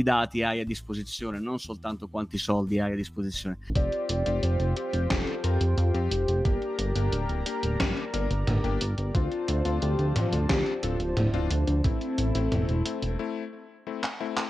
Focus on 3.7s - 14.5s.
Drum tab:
HH |xxxxxxxxxxxxxxxx|xxxxxxxxxxxxxxxx|xxxxxxxxxxxxxxxx|xxxxxxxx--------|
CP |----------------|----------------|----------------|-------------x-x|
SD |--------o-------|--------o-------|--------o-------|----------------|
T2 |----------------|------------o---|------o-----o---|----o-----------|
BD |o-------o-------|o-------o-------|o-------o-------|o---------------|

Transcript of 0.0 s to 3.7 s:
dati hai a disposizione, non soltanto quanti soldi hai a disposizione.